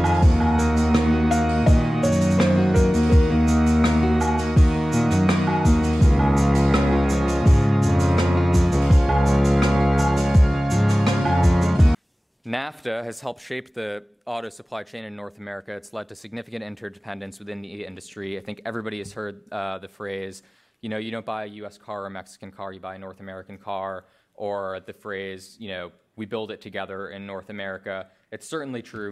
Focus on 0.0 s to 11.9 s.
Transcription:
Already playing: nylon-string guitar F2 D#3 G#3 F4, accordion F4 D#5 G#5
0.04 nylon-string guitar C4, open hi-hat, low woodblock, shaker
0.14 open hi-hat
0.22 cello D#2, nylon-string guitar D#3, accordion A#3 F#4 D#5, kick, open hi-hat, shaker
0.40 nylon-string guitar A#3, low woodblock
0.59 nylon-string guitar A#3, open hi-hat, shaker
0.77 open hi-hat, shaker
0.94 nylon-string guitar D#3, cross-stick, open hi-hat, shaker
1.12 nylon-string guitar F#4
1.31 nylon-string guitar A#3, felt piano F5, shaker
1.49 nylon-string guitar A#3, open hi-hat
1.66 cello A#2, nylon-string guitar D#3, felt piano D#5, kick, open hi-hat, shaker
1.85 nylon-string guitar A#3
2.03 cello F#2, nylon-string guitar A#3, felt piano C#5, shaker
2.12 shaker
2.21 open hi-hat, shaker
2.31 shaker
2.38 nylon-string guitar D#3, felt piano C5, cross-stick, open hi-hat, shaker
2.58 nylon-string guitar F#4
2.74 nylon-string guitar A#3, felt piano A#4, kick, open hi-hat, shaker
2.94 cello D#2, nylon-string guitar A#3, open hi-hat, shaker
3.03 open hi-hat
3.09 nylon-string guitar D#3, felt piano A#4, kick, open hi-hat, shaker
3.29 cello D#2, nylon-string guitar A#3
3.48 nylon-string guitar A#3, open hi-hat, shaker
3.66 open hi-hat, shaker
3.84 nylon-string guitar D#3, cross-stick, open hi-hat, shaker
4.03 nylon-string guitar F#4
4.21 nylon-string guitar A#3, low woodblock, shaker
4.38 nylon-string guitar A#3, open hi-hat, shaker
4.56 nylon-string guitar D#3, kick, open hi-hat, shaker
4.75 nylon-string guitar A#3
4.93 cello A#2, nylon-string guitar A#3, shaker
5.11 cello F#2, cross-stick, open hi-hat, shaker
5.29 nylon-string guitar D#3, cross-stick, open hi-hat, shaker
5.47 nylon-string guitar F#4, low woodblock
5.65 cello D#2, nylon-string guitar A#3, kick, open hi-hat, shaker
5.83 nylon-string guitar A#3, open hi-hat, shaker
5.93 open hi-hat
6.01 cello C#2, nylon-string guitar C#3, accordion C#4 F4, kick, open hi-hat, shaker
6.19 nylon-string guitar G#3, low woodblock
6.37 nylon-string guitar F3, open hi-hat, shaker
6.55 open hi-hat, shaker
6.74 nylon-string guitar C#3, cross-stick, open hi-hat, shaker
6.92 nylon-string guitar F4
7.10 nylon-string guitar F3, shaker
7.28 nylon-string guitar G#3, open hi-hat, shaker
7.46 cello G#2, nylon-string guitar C#3, kick, open hi-hat, shaker
7.49 shaker
7.51 shaker
7.53 shaker
7.55 shaker
7.57 shaker
7.60 shaker
7.62 nylon-string guitar G#3, shaker
7.82 cello F2, nylon-string guitar F3, shaker
8.00 open hi-hat, shaker
8.18 nylon-string guitar C#3, cross-stick, open hi-hat, shaker
8.37 nylon-string guitar F4
8.54 nylon-string guitar F3, kick, open hi-hat, shaker
8.72 cello C#2, nylon-string guitar G#3, open hi-hat, shaker
8.81 open hi-hat
8.90 nylon-string guitar C#3, accordion F5, kick, open hi-hat, shaker
9.09 cello C#2, nylon-string guitar G#3, low woodblock
9.26 nylon-string guitar F3, open hi-hat, shaker
9.45 open hi-hat, shaker
9.62 nylon-string guitar C#3, cross-stick, open hi-hat, shaker
9.81 nylon-string guitar F4
9.99 nylon-string guitar F3, low woodblock, shaker
10.17 nylon-string guitar G#3, open hi-hat, shaker
10.34 nylon-string guitar C#3, kick, open hi-hat, shaker
10.54 nylon-string guitar G#3
10.71 cello G#2, nylon-string guitar F3, shaker
10.89 cross-stick, open hi-hat, shaker
11.06 nylon-string guitar C#3, cross-stick, open hi-hat, shaker
11.25 cello F2, nylon-string guitar F4, open hi-hat, low woodblock
11.43 nylon-string guitar F3, kick, open hi-hat, shaker
11.61 nylon-string guitar G#3, shaker
11.70 open hi-hat
11.75 open hi-hat
11.79 cello D#2, nylon-string guitar D#3, accordion A#3 F#4 D#5, kick, open hi-hat, shaker
11.84 open hi-hat

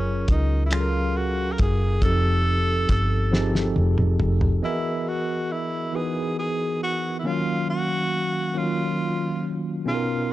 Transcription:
Already playing: fingered electric bass F#1, tine electric piano F#3 C#4 F4 G#4 A#4, tenor saxophone C#4
0.28 fingered electric bass C#2, tenor saxophone D#4, kick, closed hi-hat
0.66 tenor saxophone E4
0.71 tine electric piano F#3 C#4 G#4 A4 F5, tenor saxophone F4, finger snap, closed hi-hat
0.81 tine electric piano A#4
1.16 tenor saxophone F#4
1.52 tenor saxophone A#4
1.58 fingered electric bass F#1, tenor saxophone G#4, kick, closed hi-hat
2.01 fingered electric bass F1, tine electric piano F3 C4 D#4 G4 A4, tenor saxophone A4, kick, closed hi-hat
2.89 fingered electric bass G1, kick, closed hi-hat
3.31 tine electric piano F3 C4 D#4 G4 G#4, snare
3.41 tine electric piano A4
3.55 snare
3.76 fingered electric bass F1, high tom
3.98 mid tom
4.20 fingered electric bass F1, mid tom
4.41 floor tom
4.62 tine electric piano E3 B3 F#4 G#4 A#4 D#5, tenor saxophone E4
5.08 tenor saxophone F#4
5.51 tenor saxophone E4
5.92 tine electric piano E3 B3 D#4 F#4 G#4 B4, tenor saxophone G#4
6.39 tenor saxophone G#4
6.83 tenor saxophone F#4
7.19 tenor saxophone E4
7.23 tine electric piano D#3 F#3 A#3 C#4 F5, tenor saxophone F4
7.70 tenor saxophone F#4
8.54 tine electric piano D#3 F#3 A#3 C#4 F4, tenor saxophone F4
9.85 tine electric piano B2 B3 C#4 D#4 G#4, tenor saxophone F4
9.94 tine electric piano A#4

